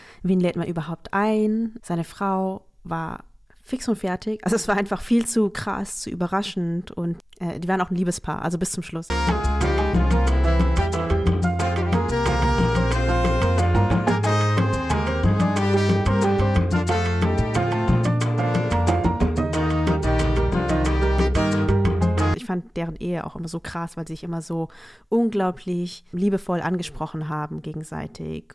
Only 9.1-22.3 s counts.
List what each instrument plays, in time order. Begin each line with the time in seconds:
Already playing: upright bass C#2, upright piano F3 F4 F5, horn section A#3 F4 A#4
9.11 high conga, high timbale, maracas
9.27 upright piano G#3 G#4 G#5, horn section G#3 F4 G#4, high bongo, high conga, high timbale, maracas
9.44 upright bass C#2, high conga, maracas
9.61 upright piano F3 F4 F5, horn section G3 D#4 G4, high bongo, high conga, low conga, high timbale, maracas
9.77 upright piano G#3 G#4 G#5, high conga, high timbale, maracas
9.93 upright bass C2, horn section F3 C#4 F4, high bongo, low bongo, high conga, maracas
10.10 upright piano A#3 A#4 A#5, high conga, high timbale, maracas
10.27 horn section E3 C4 E4, high bongo, high conga, high timbale, maracas
10.44 upright piano E3 E4 E5, horn section E3 C4 E4, high bongo, high conga, maracas
10.59 high bongo, high conga, high timbale, maracas
10.76 upright bass E2, upright piano G3 G4 G5, horn section G3 E4 G4, high bongo, high conga, high timbale, maracas
10.92 upright piano E3 E4 E5, horn section E3 C4 E4, high bongo, high conga, maracas
11.10 upright bass E2, upright piano G3 G4 G5, high conga, high timbale, maracas
11.26 upright bass F2, high bongo, low bongo, high conga, high timbale, maracas
11.42 upright piano F4 F5 F6, high bongo, high conga, maracas
11.59 upright piano F3 F4 F5, horn section F3 C4 F4, high bongo, high timbale, maracas
11.76 horn section G3 D#4 G4, high conga, high timbale, maracas
11.82 horn section F3 G3 D#4 F4 G4
11.92 horn section G#3 F4 G#4, upright piano A#3 A#4 A#5, high bongo, high conga, high timbale, maracas
12.09 upright bass C2, horn section A#3 G4 A#4, high conga, maracas
12.26 upright piano F3 F4 F5, high bongo, high conga, low conga, high timbale, maracas
12.42 upright piano A#3 A#4 A#5, high conga, low conga, high timbale, maracas
12.58 upright bass A#1, high bongo, low bongo, high conga, maracas
12.75 upright piano C4 C5 C6, high conga, high timbale, maracas
12.91 horn section C4 F4 C5, high bongo, high conga, high timbale, maracas
13.07 upright piano F3 F4 F5, high bongo, high conga, maracas
13.24 high bongo, high conga, high timbale, maracas
13.41 upright bass F2, upright piano A#3 A#4 A#5, high bongo, high conga, high timbale, maracas
13.58 upright piano F3 F4 F5, horn section F3 D4 F4, high bongo, high conga, maracas
13.74 upright bass G2, upright piano A#3 A#4 A#5, high conga, high timbale, maracas
13.90 upright bass G#2, high bongo, low bongo, high conga, high timbale, maracas
14.07 horn section A#3 G4 A#4, upright piano G#4 G#5 G#6, high bongo, high conga, low timbale, maracas
14.24 upright piano G#3 G#4 G#5, horn section D#4 C5 D#5, high bongo, high conga, high timbale, maracas
14.40 high conga, high timbale, maracas
14.57 upright piano C4 C5 C6, horn section C4 G#4 C5, high bongo, high conga, high timbale, maracas
14.72 upright bass D#2, high conga, maracas
14.90 upright piano G#3 G#4 G#5, horn section A#3 G4 A#4, high bongo, high conga, low conga, high timbale, maracas
15.06 upright piano C4 C5 C6, high conga, high timbale, maracas
15.23 upright bass G2, horn section G#3 D#4 G#4, high bongo, low bongo, high conga, maracas
15.40 upright piano D4 D5 D6, high conga, high timbale, maracas
15.56 horn section G3 D4 G4, high bongo, high conga, high timbale, maracas
15.73 upright piano G3 G4 G5, horn section G3 D#4 G4, high bongo, maracas
15.89 high bongo, high conga, high timbale, maracas
16.05 upright bass G2, horn section A#3 G4 A#4, upright piano C4 C5 C6, high bongo, high timbale, maracas
16.21 upright piano G3 G4 G5, horn section G3 D4 G4, high bongo, high conga, maracas
16.38 upright bass G2, upright piano C4 C5 C6, high conga, high timbale, maracas
16.55 upright bass F2, high bongo, low bongo, high conga, high timbale, maracas
16.71 horn section D3 A#3 D4, upright piano F4 F5 F6, high bongo, high conga, maracas
16.87 upright piano F3 F4 F5, horn section A3 F4 A4, high bongo, high conga, high timbale, maracas
17.04 high conga, high timbale, maracas
17.21 horn section G3 D#4 G4, upright piano A3 A4 A5, high bongo, high conga, high timbale, maracas
17.38 upright bass A2, high conga, maracas
17.54 upright piano F3 F4 F5, horn section F3 C4 F4, high bongo, high conga, low conga, high timbale, maracas
17.71 upright piano A3 A4 A5, high conga, high timbale, maracas
17.88 upright bass A#2, high bongo, low bongo, high conga, maracas
18.04 upright piano D4 D5 D6, high conga, high timbale, maracas
18.21 horn section D3 A#3 D4, high bongo, high conga, high timbale, maracas
18.38 upright piano F3 F4 F5, high bongo, high conga, maracas
18.54 high bongo, high conga, high timbale, maracas
18.71 upright bass F2, upright piano A#3 A#4 A#5, high bongo, high conga, high timbale, maracas
18.87 upright piano F3 F4 F5, high bongo, high conga, high timbale, maracas
19.04 upright bass F2, upright piano A#3 A#4 A#5, high conga, high timbale, maracas
19.20 upright bass D#2, high bongo, low bongo, high conga, low timbale, maracas
19.36 upright piano D#4 D#5 D#6, high bongo, low conga, low timbale, maracas
19.53 upright piano D#3 D#4 D#5, horn section D#3 A#3 D#4, high bongo, high conga, high timbale, maracas
19.70 high conga, high timbale, maracas
19.87 horn section D#3 A#3 D#4, upright piano G3 G4 A#4, high bongo, high conga, high timbale, maracas
20.03 upright bass A#1, upright piano D#3 D#4 D#5, horn section G3 D#4 G4, high conga, maracas
20.19 high bongo, high conga, low conga, high timbale, maracas
20.36 upright piano G3 G4 A#4, high conga, low conga, high timbale, maracas
20.52 upright bass C2, horn section F3 D4 F4, high bongo, low bongo, high conga, maracas
20.69 upright piano D#3 D#4 D#5, high conga, high timbale, maracas
20.85 horn section G3 D#4 G4, high bongo, high conga, high timbale, maracas
21.01 upright piano G3 G4 A#4, high bongo, high conga, maracas
21.18 horn section G3 D#4 G4, high bongo, high conga, high timbale, maracas
21.34 upright bass G2, upright piano D#3 D#4 D#5, horn section A#3 G4 A#4, high bongo, high conga, high timbale, maracas
21.51 high bongo, high conga, maracas
21.68 upright bass G2, upright piano G3 G4 A#4, high conga, high timbale, maracas
21.84 upright bass F2, high bongo, low bongo, high conga, high timbale, maracas
22.01 upright piano G#3 G#4 C5, high bongo, high conga, maracas
22.17 upright piano D#3 D#4 D#5, horn section G#3 F4 G#4, high bongo, high conga, high timbale, maracas